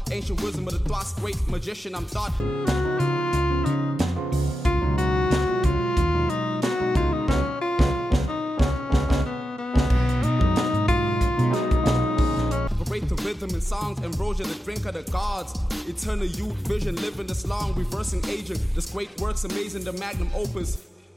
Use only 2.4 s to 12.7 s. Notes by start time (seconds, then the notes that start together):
Already playing: C#3 F3 B3 C#4 G#4
2.65 C#2 F#4, snare, closed hi-hat
2.85 C#3 F3 B3 D#4
2.99 C#3 F4, closed hi-hat
3.33 C#2, closed hi-hat
3.50 C#3 F3 B3 C#4
3.65 C#3 D#4, closed hi-hat
3.99 F2, snare, closed hi-hat
4.16 C#3 F3 B3 F4, muted fretless electric bass stroke
4.32 C#2, open hi-hat
4.65 C#2 F4, kick, closed hi-hat
4.82 C#2 B2 F#3 G#3 D#4
4.98 F#4, closed hi-hat
5.30 C#2, snare, closed hi-hat
5.47 B2 F#3 G#3 F4, muted fretless electric bass stroke
5.64 C#2 F4, kick, closed hi-hat
5.97 D#2, kick, closed hi-hat
6.14 B2 F#3 G#3 D#4
6.30 D#4, closed hi-hat
6.62 F#4, snare, closed hi-hat
6.80 B2 F#3 G#3 D#4, muted fretless electric bass stroke
6.95 C#2 C#3 G#3 B3 D#4 F4, kick, closed hi-hat
7.13 D#4
7.28 C#2 F#3 G#3 B3 C#4, kick, snare
7.62 F4
7.79 C#2 F#3 G#3 B3, kick, snare
8.10 C#2 F#3 G#3 B3, kick, snare
8.28 D#4
8.57 C#2 G#3 B3 C#4, kick, snare
8.90 C#2 G#3 B3 C#4, kick, snare
9.09 C#2 G#3 B3 C#4, kick, snare
9.26 B3
9.58 B3
9.74 C#2 G#3 B3 C#4, kick, snare
9.90 B1, kick, crash
10.09 closed hi-hat
10.22 B2 D#4, closed hi-hat
10.39 F#2 B2 F#3 G#3 D#4, kick
10.56 snare, closed hi-hat
10.73 G#2, closed hi-hat
10.88 F4, kick, closed hi-hat
11.21 kick, closed hi-hat
11.37 B2 F#3 G#3 D#4, closed hi-hat
11.51 B2 F#3 G#3 D#4, closed hi-hat
11.55 snare
11.71 muted fretless electric bass stroke, kick, closed hi-hat
11.83 B1 B2 F#3 G#3 F4, snare, closed hi-hat
12.17 A#2 F3 G#3 C#4, muted fretless electric bass stroke, kick, open hi-hat
12.37 A#1, snare, closed hi-hat
12.51 C#4, closed hi-hat